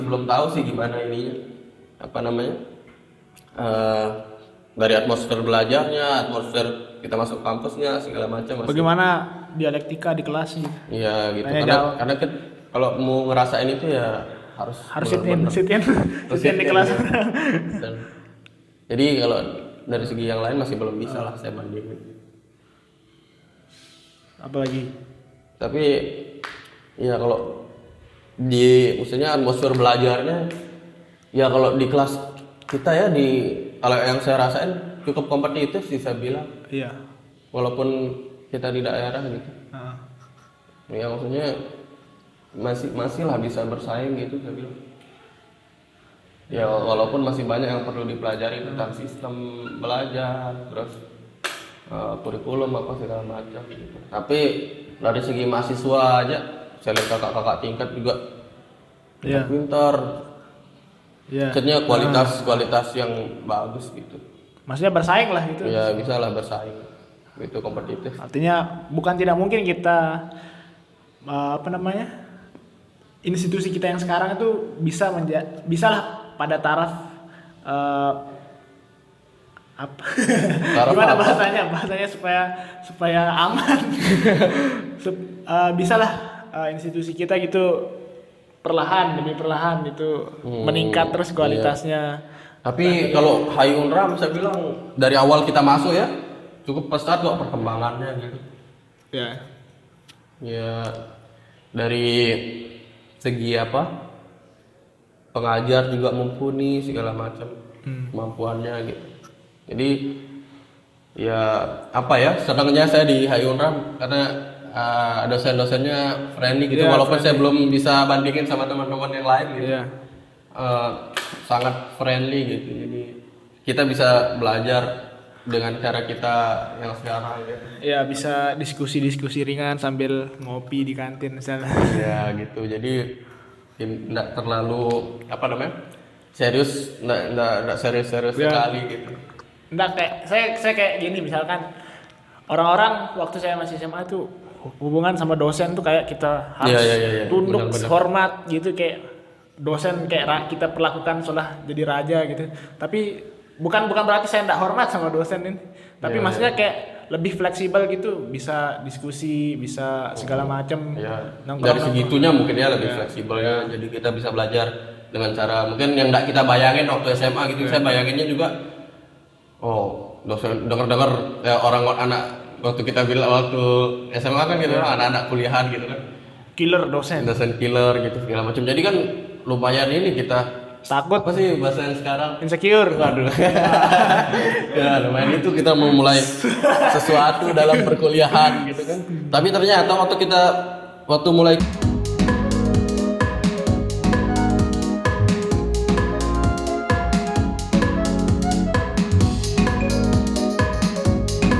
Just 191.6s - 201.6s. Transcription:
Already playing: analog synth pad G#4
191.73 closed hi-hat
191.82 sub bass G#1, tine electric piano G#3 B3 D#4 F#4, analog synth pad G#4, kick, closed hi-hat
192.05 open hi-hat
192.19 sub bass G#1, tine electric piano G#3 B3 D#4 F#4, snare, closed hi-hat
192.28 kick, cross-stick, closed hi-hat
192.42 soft synth lead C#5
192.51 tine electric piano G#3 B3 D#4 A#4, soft synth lead C#5, open hi-hat
192.65 soft synth lead D#5, closed hi-hat
192.74 kick, closed hi-hat
192.88 closed hi-hat
192.97 tine electric piano G#3 B3 D#4 F#4, soft synth lead D#5, open hi-hat
193.21 kick, cross-stick, closed hi-hat
193.35 sub bass G#1
193.44 snare, open hi-hat
193.58 soft synth lead C#5, closed hi-hat
193.67 sub bass G#1, tine electric piano G#3 B3 D#4 F#4, soft synth lead C#5, kick, closed hi-hat
193.90 open hi-hat
194.04 sub bass G#1, tine electric piano G#3 B3 D#4 F#4, snare, closed hi-hat
194.13 kick, cross-stick, closed hi-hat
194.27 soft synth lead F#5
194.36 tine electric piano G#3 B3 D#4 A#4, soft synth lead F#5, open hi-hat
194.50 soft synth lead D#5, closed hi-hat
194.59 kick, closed hi-hat
194.73 sub bass G#1, closed hi-hat
194.82 tine electric piano G#3 B3 D#4 F#4, open hi-hat
195.05 kick, cross-stick, closed hi-hat
195.19 sub bass G#2
195.28 snare, open hi-hat
195.42 closed hi-hat
195.51 sub bass A#1, tine electric piano A#3 C#4 F4 G#4, kick, closed hi-hat
195.74 open hi-hat
195.88 sub bass A#1, tine electric piano A#3 C#4 F4 G#4, snare, closed hi-hat
195.97 kick, cross-stick, closed hi-hat
196.12 soft synth lead D#5
196.20 tine electric piano A#3 C#4 F4 C5, soft synth lead D#5, open hi-hat
196.35 soft synth lead F5, closed hi-hat
196.44 kick, closed hi-hat
196.58 closed hi-hat
196.67 tine electric piano A#3 C#4 F4 G#4, soft synth lead F5, open hi-hat
196.90 kick, cross-stick, closed hi-hat
197.04 sub bass A#1
197.13 snare, open hi-hat
197.27 soft synth lead G#5, closed hi-hat
197.36 sub bass F#1, tine electric piano F#3 A3 C#4 E4, kick, closed hi-hat
197.59 open hi-hat
197.73 sub bass F#1, tine electric piano F#3 A3 C#4 E4, soft synth lead C#5, snare, closed hi-hat
197.82 soft synth lead C#5, kick, cross-stick, closed hi-hat
197.96 soft synth lead E5
198.05 tine electric piano F#3 A3 C#4 G#4, open hi-hat
198.19 open hi-hat
198.28 kick, closed hi-hat
198.42 sub bass F#1, soft synth lead F#5, closed hi-hat
198.51 sub bass F#1, tine electric piano F#3 A3 C#4 E4, open hi-hat
198.65 soft synth lead E5
198.74 soft synth lead E5, kick, cross-stick, closed hi-hat
198.88 sub bass E1
198.97 snare, open hi-hat
199.11 sub bass F#2, closed hi-hat
199.20 sub bass G#1, tine electric piano G#3 B3 D#4 F#4, analog synth pad G#4, kick, closed hi-hat, crash, tambourine
199.44 open hi-hat, tambourine
199.58 sub bass G#1, tine electric piano G#3 B3 D#4 F#4, snare, closed hi-hat, tambourine, claves
199.67 kick, cross-stick, closed hi-hat, tambourine
199.81 soft synth lead C#5, claves
199.90 tine electric piano G#3 B3 D#4 A#4, soft synth lead C#5, open hi-hat, tambourine
200.04 soft synth lead D#5, closed hi-hat, tambourine
200.13 kick, closed hi-hat, tambourine
200.27 closed hi-hat
200.36 tine electric piano G#3 B3 D#4 F#4, soft synth lead D#5, open hi-hat, tambourine
200.50 tambourine
200.59 kick, cross-stick, closed hi-hat, tambourine
200.73 sub bass G#1, tambourine
200.82 snare, open hi-hat, tambourine
200.96 soft synth lead C#5, closed hi-hat, tambourine
201.05 sub bass G#1, tine electric piano G#3 B3 D#4 F#4, soft synth lead C#5, kick, closed hi-hat, tambourine
201.28 open hi-hat, tambourine
201.42 sub bass G#1, tine electric piano G#3 B3 D#4 F#4, snare, closed hi-hat, tambourine, claves
201.51 kick, cross-stick, closed hi-hat, tambourine

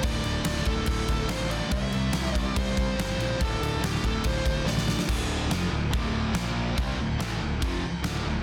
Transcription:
0.02 picked electric bass D1, overdriven electric guitar D2 A2 D3, lead electric guitar D5, kick, crash
0.24 picked electric bass D1, crash
0.45 picked electric bass D1, overdriven electric guitar D2 A2 D3, snare, crash
0.56 snare
0.65 picked electric bass D1, overdriven electric guitar D2 A2 D3, lead electric guitar A4, kick, crash
0.86 picked electric bass D1, overdriven electric guitar D2 A2 D3, kick, crash
1.08 picked electric bass D1, kick, crash
1.27 picked electric bass A1, overdriven electric guitar D2 A2 D3, lead electric guitar C5, snare, crash
1.48 overdriven electric guitar D2 A2 D3, lead electric guitar D5, crash
1.69 picked electric bass C2, overdriven electric guitar C3 G3 C4, lead electric guitar E5, kick, crash
1.73 distorted electric guitar G3 C4
1.92 picked electric bass C2, crash
2.12 picked electric bass C2, overdriven electric guitar C3 G3 C4, snare, crash
2.25 snare
2.33 overdriven electric guitar C3 G3 C4, lead electric guitar D5, kick, crash
2.54 picked electric bass C2, overdriven electric guitar C3 G3 C4, lead electric guitar C5, kick, crash
2.77 kick, crash
2.96 picked electric bass G1, overdriven electric guitar C3 G3 C4, snare, crash
3.18 picked electric bass A#1, overdriven electric guitar C3 G3 C4, crash
3.39 picked electric bass D1, overdriven electric guitar D2 A2 D3, lead electric guitar A4, kick, crash
3.60 picked electric bass D1, crash
3.81 picked electric bass D1, overdriven electric guitar D2 A2 D3, lead electric guitar G4, snare, crash
3.95 snare
4.02 picked electric bass D1, overdriven electric guitar D2 A2 D3, lead electric guitar A4, kick, crash
4.23 picked electric bass D1, overdriven electric guitar D2 A2 D3, lead electric guitar C5, kick, crash
4.46 picked electric bass D1, kick, crash
4.64 picked electric bass A1, overdriven electric guitar D2 A2 D3, lead electric guitar D5, snare
4.77 snare
4.86 overdriven electric guitar D2 A2 D3, snare
4.99 snare
5.07 picked electric bass D1, overdriven electric guitar D2 A2 D3, kick, crash
5.49 picked electric bass F1, overdriven electric guitar F2 C3 F3, snare, crash
5.70 picked electric bass D1, overdriven electric guitar D2 A2
5.91 picked electric bass D1, overdriven electric guitar D2 A2 D3, kick, crash
6.33 picked electric bass A#1, overdriven electric guitar A#2 F3 A#3, snare, crash
6.75 overdriven electric guitar C3 G3 C4, kick, crash
6.96 picked electric bass D1, overdriven electric guitar D2 A2
7.18 picked electric bass A1, overdriven electric guitar A2 E3 A3, snare, crash
7.40 picked electric bass D1, overdriven electric guitar D2 A2
7.61 picked electric bass F1, overdriven electric guitar F2 C3 F3, kick, crash
8.02 picked electric bass D1, overdriven electric guitar D2 A2 D3, snare, crash
8.24 picked electric bass D1, overdriven electric guitar D2 A2

